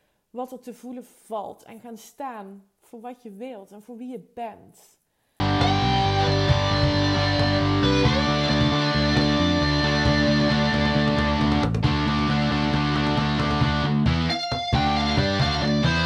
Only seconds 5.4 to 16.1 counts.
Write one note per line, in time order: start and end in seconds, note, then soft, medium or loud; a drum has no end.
5.40 5.55 G1 loud
5.40 6.47 G2 medium
5.40 6.49 D3 medium
5.40 6.48 G3 medium
5.40 6.88 D4 medium
5.60 5.77 G1 loud
5.60 6.22 G5 loud
5.60 cajon slap loud
5.82 6.00 B1 medium
5.82 cajon slap soft
6.04 6.22 G1 medium
6.04 cajon slap medium
6.20 6.27 B4 medium
6.27 6.44 G1 medium
6.27 7.57 D5 medium
6.48 6.67 G1 loud
6.48 7.14 G2 medium
6.48 7.15 D3 loud
6.48 7.13 G3 loud
6.48 cajon bass loud
6.71 6.89 G1 loud
6.82 cajon bass medium
6.94 7.12 G1 loud
6.94 cajon slap medium
7.14 7.34 G1 loud
7.14 8.05 G2 medium
7.14 8.02 D3 medium
7.14 8.03 G3 medium
7.14 cajon slap soft
7.39 7.56 G1 loud
7.39 cajon slap loud
7.60 7.78 G1 medium
7.60 cajon slap soft
7.83 8.00 C2 medium
7.83 8.06 B4 medium
7.83 cajon slap medium
8.03 8.23 D2 medium
8.03 8.71 D3 loud
8.03 8.73 A3 loud
8.03 8.75 D4 loud
8.03 8.48 D5 loud
8.03 cajon bass loud
8.27 8.45 D2 loud
8.49 8.68 D2 loud
8.49 9.15 D5 loud
8.49 cajon slap soft
8.61 cajon bass medium
8.71 9.82 D3 medium
8.71 8.90 D3 loud
8.71 9.84 A3 medium
8.71 9.85 D4 loud
8.71 cajon slap medium
8.94 9.12 D2 loud
8.94 cajon slap soft
9.16 9.34 D2 loud
9.16 11.35 D5 loud
9.16 cajon slap loud
9.39 9.57 F2 medium
9.39 cajon slap soft
9.61 9.79 D2 loud
9.61 cajon slap medium
9.82 10.01 D2 medium
9.82 10.48 D3 medium
9.82 10.49 A3 loud
9.82 10.50 D4 loud
9.82 cajon slap soft
10.05 10.23 D2 loud
10.05 cajon bass loud
10.05 cajon slap medium
10.17 cajon slap medium
10.28 10.45 D2 medium
10.40 cajon slap medium
10.49 10.68 D2 loud
10.49 11.60 D3 medium
10.49 11.61 A3 medium
10.49 11.62 D4 medium
10.49 cajon slap medium
10.73 10.90 D2 loud
10.73 cajon slap medium
10.85 cajon slap medium
10.95 11.13 D2 loud
10.95 cajon slap medium
11.08 cajon slap medium
11.17 11.34 D2 medium
11.17 cajon slap loud
11.40 11.57 D2 medium
11.40 cajon slap medium
11.40 cajon slap loud
11.52 cajon slap medium
11.62 11.80 A1 medium
11.62 cajon slap loud
11.74 cajon slap loud
11.84 12.05 D2 medium
11.84 12.06 D3 medium
11.84 12.07 A3 loud
11.84 12.08 D4 loud
11.84 cajon bass loud
11.84 cajon slap medium
12.06 12.27 D2 medium
12.06 12.28 D3 medium
12.06 12.29 A3 medium
12.06 12.30 D4 medium
12.06 cajon slap medium
12.19 cajon slap medium
12.29 12.49 D2 medium
12.29 12.49 D3 medium
12.29 12.50 A3 medium
12.29 12.51 D4 medium
12.29 cajon slap medium
12.50 12.71 D2 medium
12.50 12.72 D3 medium
12.50 12.73 A3 loud
12.50 12.74 D4 loud
12.50 cajon slap medium
12.63 cajon slap medium
12.73 13.15 D2 medium
12.73 12.94 D3 medium
12.73 12.95 A3 medium
12.73 12.95 D4 medium
12.73 cajon slap medium
12.95 13.16 D3 medium
12.95 13.17 A3 medium
12.95 13.18 D4 medium
12.95 cajon slap medium
13.07 cajon slap medium
13.17 13.38 D2 medium
13.17 13.37 D3 medium
13.17 13.38 A3 medium
13.17 13.38 D4 medium
13.17 cajon slap medium
13.39 13.60 D2 medium
13.39 13.60 D3 medium
13.39 13.60 A3 medium
13.39 13.60 D4 medium
13.39 cajon slap loud
13.51 cajon slap medium
13.61 13.82 D2 medium
13.61 13.83 D3 medium
13.61 13.84 A3 medium
13.61 13.84 D4 loud
13.61 cajon bass loud
13.83 14.04 D2 medium
13.83 14.02 D3 medium
13.83 14.02 A3 medium
13.83 cajon slap soft
14.06 14.26 E2 medium
14.06 14.28 E3 medium
14.06 14.28 B3 medium
14.06 14.28 E4 loud
14.06 cajon bass loud
14.28 14.72 F5 medium
14.28 cajon slap soft
14.52 cajon slap loud
14.73 15.14 D2 medium
14.73 15.17 D3 medium
14.73 15.17 A3 medium
14.73 15.17 D4 medium
14.73 14.95 G5 medium
14.73 cajon bass loud
14.96 15.17 F5 medium
14.96 cajon slap soft
15.17 15.38 G2 medium
15.17 15.39 G3 medium
15.17 15.39 D4 medium
15.17 15.40 G4 medium
15.17 15.39 D5 medium
15.17 cajon bass loud
15.39 15.60 D2 medium
15.39 15.61 D3 medium
15.39 15.61 A3 medium
15.39 15.62 D4 loud
15.39 15.62 F5 medium
15.39 cajon bass loud
15.62 15.82 D2 medium
15.62 15.80 D3 medium
15.62 15.80 A3 medium
15.62 15.83 D5 medium
15.62 cajon slap soft
15.83 16.05 E2 medium
15.83 16.05 E3 medium
15.83 16.05 B3 loud
15.83 16.05 E4 medium
15.83 16.05 C5 medium
15.83 cajon bass loud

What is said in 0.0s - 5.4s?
wat er te voelen valt. En gaan staan voor wat je wilt en voor wie je bent.